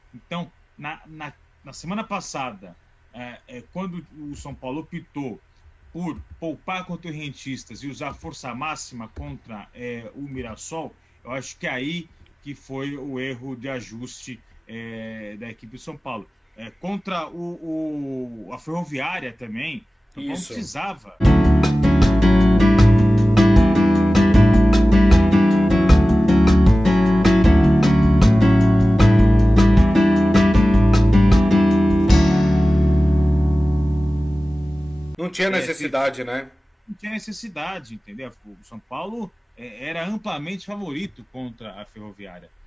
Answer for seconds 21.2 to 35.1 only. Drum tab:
CC |--------|--------|--------|--------|
HH |xxxxxxxx|xxxxxxxx|xxxxxxxx|xxxxxxxx|
SD |--r-r---|r--r---r|--r-r---|r--r---r|
BD |o--oo--o|o--oo--o|o--oo--o|o--oo--o|

CC |--------|--------|--------|x-------|
HH |xxxxxxxx|xxxxxxxx|xxxxxxxx|--------|
SD |--r-r---|r--r---r|--r-r---|--------|
BD |o--oo--o|o--oo--o|o--oo--o|o-------|

CC |--------|
HH |--------|
SD |--------|
BD |--------|